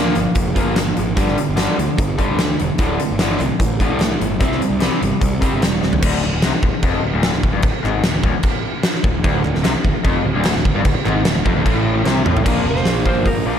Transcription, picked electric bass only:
Already playing: D2
0.16 G1
0.35 F1
0.65 G1
0.98 G#1
1.17 G1
1.49 G1
1.79 D2
1.98 G1
2.29 D2
2.61 E1
2.79 D1
3.11 G1
3.40 C2
3.60 A1
3.89 C2
4.20 G1
4.41 C2
4.70 C2
5.02 G1
5.22 C2
5.53 G1
5.63 E1
5.83 D1
6.03 D1
6.24 D1
6.33 D1
6.43 C2
6.53 muted picked electric bass stroke
6.63 D1
6.73 muted picked electric bass stroke
6.82 F1
7.03 D1
7.13 D1
7.33 D1
7.43 D1
7.54 G1
7.63 D1
7.73 muted picked electric bass stroke
7.84 G#1
8.04 D1
8.14 D1
8.23 D1
9.04 D1
9.25 D1
9.45 D1
9.55 D1
9.66 C2
9.75 muted picked electric bass stroke
9.84 D1
9.94 muted picked electric bass stroke
10.04 F1
10.24 D1
10.36 D1
10.55 D1
10.65 D1
10.75 G1
10.85 D1
10.97 muted picked electric bass stroke
11.07 G#1
11.26 D1
11.36 D1
11.45 F1
11.57 D1
11.65 A1
12.06 C2
12.26 A1
12.46 A#1
12.64 F1
12.85 A#1
13.15 G1
13.45 A#1

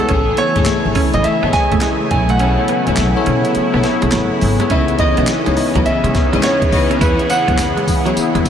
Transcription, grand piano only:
Already playing: A4
0.38 C#5
1.14 D#5
1.24 E5
1.53 G#5
2.11 G#5
2.30 F#5
4.71 E5
4.99 D#5
5.85 E5
6.43 C#5
7.02 B4
7.30 F#5

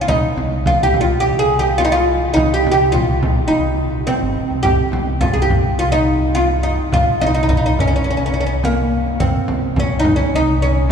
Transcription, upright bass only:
0.08 C2
0.36 C2
1.22 C2
2.36 C2
2.64 C2
3.50 C2
4.21 G1
4.36 A#1
4.50 C2
4.64 C2
4.93 C2
5.78 C2
6.92 C2
7.21 C2
8.07 C2
9.20 C2
9.49 C2
10.34 C2

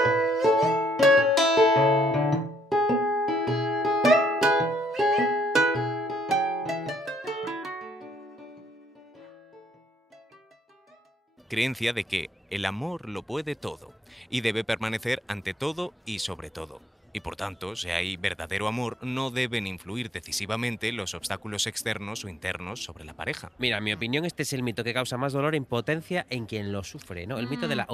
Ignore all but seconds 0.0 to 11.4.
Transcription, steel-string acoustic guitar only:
Already playing: E4
0.05 A2
0.44 A4
0.62 E3
0.99 C#4
1.17 A2 C#4
1.37 E4
1.57 A4
1.75 C#3
2.14 D3
2.32 E3
2.72 G#4
2.89 B3
3.28 E4
3.47 B2 G#4
3.85 G#4
4.04 B3
4.41 G#4
4.60 E3
4.99 G#4
5.18 B3
5.55 E4
5.74 B2 G#4
6.10 G#4
6.29 F#3
6.65 E3
6.86 D3
7.24 F#4
7.43 F#3
7.81 A3
8.00 A2 D4
8.38 D4
8.57 F#3
8.95 D4
9.14 A2 E3 C#4 E4
9.53 A4
9.74 E3
10.10 C#4
10.31 E3
10.68 G#4
10.87 B3
11.27 E4

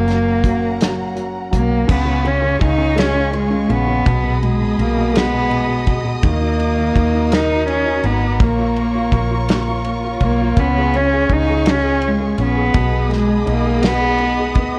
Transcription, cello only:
Already playing: A#3
1.55 A#3
1.91 B3
2.27 C#4
2.63 D#4
2.98 C#4
3.35 G#3
3.72 B3
4.44 G#3
4.81 A#3
5.17 B3
6.25 A#3
7.34 D#4
7.70 C#4
8.05 B3
8.41 A#3
10.23 A#3
10.59 B3
10.96 C#4
11.32 D#4
11.69 C#4
12.07 G#3
12.43 B3
13.16 G#3
13.52 A#3
13.87 B3

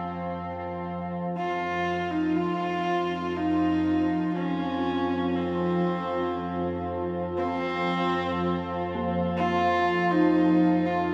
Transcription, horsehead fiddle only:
Already playing: C4
1.36 F4
2.10 D#4
2.37 F4
3.36 D#4
4.35 C#4
5.35 C4
7.37 C4
9.37 F4
10.11 D#4
10.85 F4

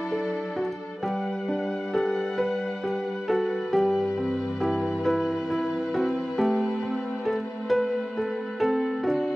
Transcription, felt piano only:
Already playing: E4 D5
0.11 A4
0.56 F#4
1.03 G3 G4
1.48 D4
1.93 G4 A4
2.38 B4
2.83 G4
3.28 F#4 A4
3.73 G3 G4
4.18 C4
4.60 E4 G4
5.05 E4 B4
5.50 E4
5.94 C4 F#4
6.38 A3 G4
6.83 C4
7.25 A4
7.70 B4
8.17 A4
8.60 C4 A4
9.03 D4 F#4

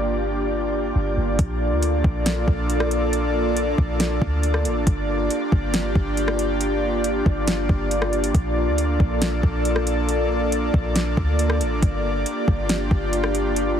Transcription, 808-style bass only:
Already playing: G1
0.95 G1
1.17 G1
1.39 A#1
1.71 D2
2.04 A#1
2.48 A#1
3.78 A#1
4.22 D2
4.65 A1
4.87 G1
5.52 G1
5.95 G1
7.26 G1
7.69 G1
8.35 A#1
8.67 D2
9.00 A#1
9.43 A#1
10.74 A#1
11.17 D2
11.61 A1
11.83 G1
12.48 G1
12.91 G1

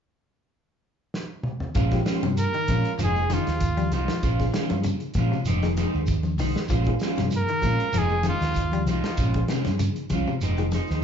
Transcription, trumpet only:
2.39 A#4
3.03 G#4
3.33 F4
3.94 F4
7.37 A#4
7.98 G#4
8.28 F4
8.91 F4

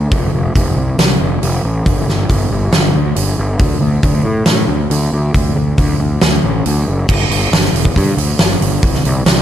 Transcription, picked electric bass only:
0.12 F1
0.33 F1
0.56 F1
0.77 C2
0.98 C2
1.20 F1
1.42 F1
1.64 A1
1.87 G1
2.08 G1
2.29 G1
2.52 G1
2.73 G1
2.95 D2
3.16 G1
3.38 G1
3.60 D2
3.81 D2
4.03 D2
4.24 A2
4.46 A2
4.68 D2
4.90 D2
5.13 D2
5.34 D2
5.56 D2
5.78 D2
6.00 D2
6.22 D2
6.44 A1
6.66 D2
6.88 F#1
7.09 G1
7.30 G1
7.52 G1
7.73 E1
7.97 G2
8.17 D2
8.40 G1
8.61 G1
8.83 C2
9.05 C2
9.26 C2

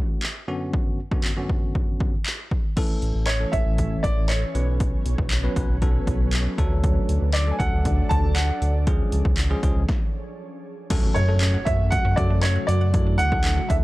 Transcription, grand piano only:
3.26 C#5
3.52 E5
4.03 D5
4.28 C#5
7.33 D5
7.51 G#5
7.59 F#5
8.09 A5
8.35 F#5
11.14 C#5
11.65 E5
11.90 F#5
12.16 D5
12.42 C#5
12.67 D5
13.18 F#5
13.69 E5

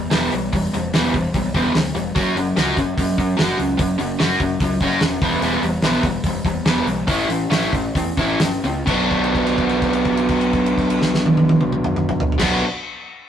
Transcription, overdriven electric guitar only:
0.11 E3 G3 B3
0.33 E3 G3
0.53 E3 G3
0.74 E3 G3
0.94 E3 G3 B3
1.14 E3 G3
1.35 E3 G3
1.55 E3 G3 B3
1.76 E3 G3
1.95 E3 G3
2.15 F#3 C#4 F#4
2.37 F#3 C#4
2.56 F#3 C#4 F#4
2.77 F#3 C#4
2.98 F#3 C#4
3.18 F#3 C#4
3.37 F#3 C#4 F#4
3.58 F#3 C#4
3.78 F#3 C#4
3.99 F#3 C#4
4.20 F#3 C#4 F#4
4.41 F#3 C#4
4.62 F#3 C#4
4.82 F#3 C#4 F#4
5.02 F#3 C#4
5.22 E3 G3 B3
5.43 E3 G3 B3
5.64 E3 G3
5.84 E3 G3 B3
6.04 E3 G3
6.27 E3 G3
6.46 E3 G3
6.66 E3 G3 B3
6.87 E3 G3
7.07 A3 C#4 E4
7.29 A3 C#4
7.50 A3 C#4 E4
7.73 A3 C#4
7.95 A3 C#4
8.18 A3 C#4 E4
8.41 A3 C#4
8.64 A3 C#4
8.86 B2 F#3 B3 D4 F#4
12.38 B2 F#3 B3 D4
12.42 F#4

